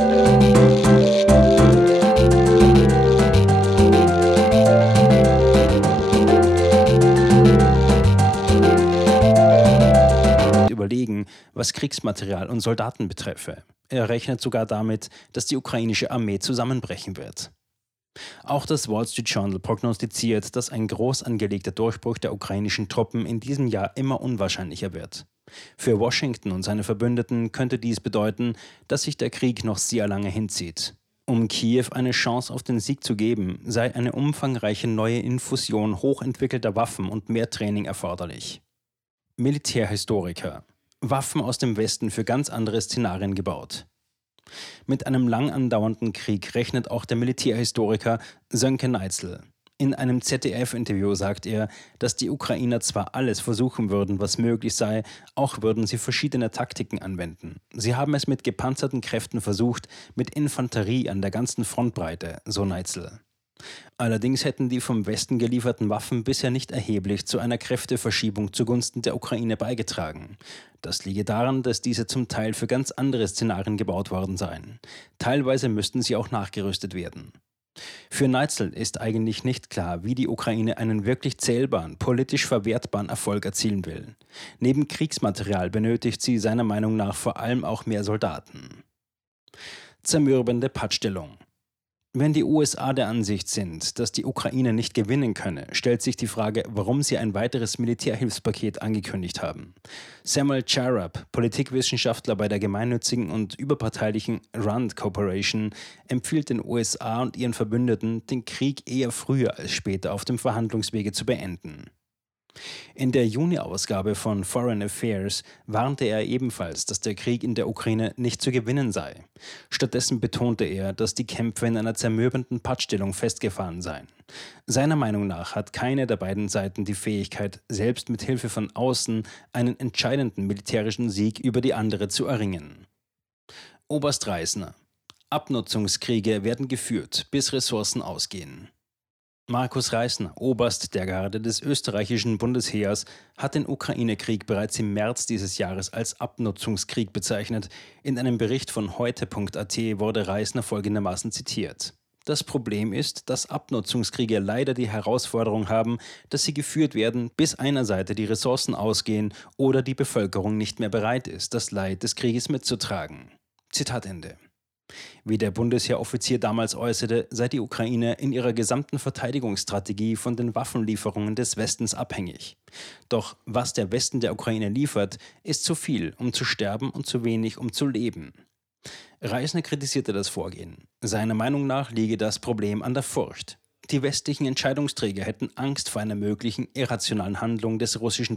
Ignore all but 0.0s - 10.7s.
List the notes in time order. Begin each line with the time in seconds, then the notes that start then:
Already playing: D2 G4 C5
0.11 B3 G4 B4 D5, high conga, low agogo
0.25 C2, high conga, low timbale, low agogo, short guiro, maracas
0.40 G3 G4 B4 G5, high conga, short guiro, maracas
0.54 C2 E4 G4 C5, high conga, high timbale, long guiro, maracas
0.84 C2 E4 G4 C5, high conga, high timbale, long guiro, maracas
1.00 A#4 D5
1.15 G4 D5
1.28 C2 E4 G4 C5 E5, high conga, high timbale, long guiro, maracas
1.44 E4 G4
1.57 C2 E4 F4 G4 A4 C5, high conga, high timbale, long guiro, maracas
1.72 F3 F4 F5, high conga, long guiro, maracas
1.87 A4 C5, low agogo, maracas
2.01 A3 A4 C5, high conga, low timbale, low agogo, short guiro, maracas
2.16 C2 F4 A4, short guiro, maracas
2.31 F3 F4 A4 F5, high conga, low agogo, long guiro, maracas
2.46 A3 F4 A4 C5, high conga, low agogo, maracas
2.60 C2, high conga, low timbale, low agogo, short guiro, maracas
2.75 E3 E4 G4 A#4 E5, high conga, short guiro, maracas
2.89 high conga, low agogo, long guiro, maracas
3.04 G3 G4 A#4, high conga
3.18 E3 E4 E5, high conga, low timbale, low agogo, short guiro, maracas
3.33 G2 G3 G4 A#4, short guiro, maracas
3.48 high conga, low conga, low agogo, long guiro, maracas
3.62 G3 G4 A#4, high conga, maracas
3.77 F2 E4 G4, high conga, low timbale, low agogo, short guiro, maracas
3.92 F3 F4 A4 F5, low agogo, short guiro, maracas
4.07 F3 F4 F5, long guiro, maracas
4.22 A4 C5, high conga, low agogo, maracas
4.36 A3 A4 C5, high conga, low timbale, low agogo, short guiro, maracas
4.51 A2 C5 E5, short guiro, maracas
4.65 F3 F4 A4 D5 F5, high conga, low agogo, long guiro, maracas
4.80 A3 A4 C5, high conga, low agogo
4.95 C2, high conga, low timbale, low agogo, short guiro, maracas
5.10 E3 E4 G4 C5 E5, high conga, short guiro, maracas
5.24 high conga, low agogo, long guiro, maracas
5.39 G3 G4 A#4, high conga
5.54 E3 E4 E5, high conga, high timbale, low agogo, short guiro, maracas
5.68 G2 G3 G4 A#4, high timbale, short guiro, maracas
5.83 high conga, low conga, low timbale, low agogo, long guiro, maracas
5.98 G2 G3 G4 A#4, high conga
6.12 F2 E4 G4, high conga, low timbale, low agogo, short guiro, maracas
6.27 F3 F4 A4 F5, low timbale, low agogo, short guiro, maracas
6.42 F3 F4 F5, high conga, long guiro, maracas
6.57 A4 C5, high conga, low agogo, maracas
6.71 A3 A4 C5, high conga, low timbale, low agogo, short guiro, maracas
6.86 C2 F4 A4, short guiro, maracas
7.01 F3 F4 F5, high conga, low agogo, long guiro, maracas
7.15 A3 F4 A4 C5, high conga, low agogo, maracas
7.30 C2, high conga, low timbale, low agogo, short guiro, maracas
7.45 E3 E4 G4 A#4 E5, high conga, short guiro, maracas
7.59 high conga, low agogo, long guiro, maracas
7.75 G3 G4 A#4, high conga
7.89 E3 E4 E5, high conga, low timbale, low agogo, short guiro, maracas
8.04 G2 G3 G4 A#4, short guiro, maracas
8.18 high conga, low conga, low agogo, long guiro, maracas
8.33 G2 G3 G4 A#4, high conga, maracas
8.48 F2 E4 G4, high conga, low timbale, low agogo, short guiro, maracas
8.62 F3 F4 A4 F5, high conga, low agogo, short guiro, maracas
8.77 F3 F4 F5, high conga, long guiro, maracas
8.92 A4 C5, high conga, low agogo
9.07 A3 A4 C5, high conga, low timbale, low agogo, short guiro, maracas
9.21 A2 C5 E5, short guiro, maracas
9.36 F3 F4 F5, high conga, low agogo, long guiro, maracas
9.51 A3 A4 A#4 C5 D5, high conga, low agogo
9.65 C2, high conga, low timbale, low agogo, short guiro, maracas
9.80 E3 E4 C5 E5, high conga, short guiro, maracas
9.94 high conga, low agogo, long guiro, maracas
10.09 G3 G4 A#4, maracas
10.24 E3 E4 E5, high conga, low timbale, low agogo, short guiro, maracas
10.38 G2 G3 G4 A#4, high timbale, short guiro, maracas
10.53 high conga, low timbale, low agogo, long guiro, maracas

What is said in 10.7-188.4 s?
überlegen, was Kriegsmaterial und Soldaten betreffe. Er rechnet sogar damit, dass die ukrainische Armee zusammenbrechen wird. Auch das Wall Street Journal prognostiziert, dass ein groß angelegter Durchbruch der ukrainischen Truppen in diesem Jahr immer unwahrscheinlicher wird. Für Washington und seine Verbündeten könnte dies bedeuten, dass sich der Krieg noch sehr lange hinzieht. Um Kiew eine Chance auf den Sieg zu geben, sei eine umfangreiche neue Infusion hochentwickelter Waffen und mehr Training erforderlich. Militärhistoriker Waffen aus dem Westen für ganz andere Szenarien gebaut. Mit einem lang andauernden Krieg rechnet auch der Militärhistoriker Sönke Neitzel. In einem ZDF-Interview sagt er, dass die Ukrainer zwar alles versuchen würden, was möglich sei, auch würden sie verschiedene Taktiken anwenden. Sie haben es mit gepanzerten Kräften versucht, mit Infanterie an der ganzen Frontbreite, so Neitzel. Allerdings hätten die vom Westen gelieferten Waffen bisher nicht erheblich zu einer Kräfteverschiebung zugunsten der Ukraine beigetragen. Das liege daran, dass diese zum Teil für ganz andere Szenarien gebaut worden seien. Teilweise müssten sie auch nachgerüstet werden. Für Neitzel ist eigentlich nicht klar, wie die Ukraine einen wirklich zählbaren, politisch verwertbaren Erfolg erzielen will. Neben Kriegsmaterial benötigt sie seiner Meinung nach vor allem auch mehr Soldaten. Zermürbende Pattstellung. Wenn die USA der Ansicht sind, dass die Ukraine nicht gewinnen könne, stellt sich die Frage, warum sie ein weiteres Militärhilfspaket angekündigt haben. Samuel Charab, Politikwissenschaftler bei der gemeinnützigen und überparteilichen RAND Corporation, empfiehlt den USA und ihren Verbündeten, den Krieg eher früher als später auf dem Verhandlungswege zu beenden. In der Juni-Ausgabe von Foreign Affairs warnte er ebenfalls, dass der Krieg in der Ukraine nicht zu gewinnen sei. Stattdessen betonte er, dass die Kämpfe in einer zermürbenden Pattstellung festgefahren seien. Seiner Meinung nach hat keine der beiden Seiten die Fähigkeit, selbst mit Hilfe von außen einen entscheidenden militärischen Sieg über die andere zu erringen. Oberst Reisner Abnutzungskriege werden geführt, bis Ressourcen ausgehen. Markus Reisner, Oberst der Garde des österreichischen Bundesheers, hat den Ukraine-Krieg bereits im März dieses Jahres als Abnutzungskrieg bezeichnet. In einem Bericht von heute.at wurde Reisner folgendermaßen zitiert. Das Problem ist, dass Abnutzungskriege leider die Herausforderung haben, dass sie geführt werden, bis einer Seite die Ressourcen ausgehen oder die Bevölkerung nicht mehr bereit ist, das Leid des Krieges mitzutragen. Zitat Ende. Wie der Bundesheeroffizier damals äußerte, sei die Ukraine in ihrer gesamten Verteidigungsstrategie von den Waffenlieferungen des Westens abhängig. Doch was der Westen der Ukraine liefert, ist zu viel, um zu sterben und zu wenig, um zu leben. Reisner kritisierte das Vorgehen. Seiner Meinung nach liege das Problem an der Furcht. Die westlichen Entscheidungsträger hätten Angst vor einer möglichen irrationalen Handlung des russischen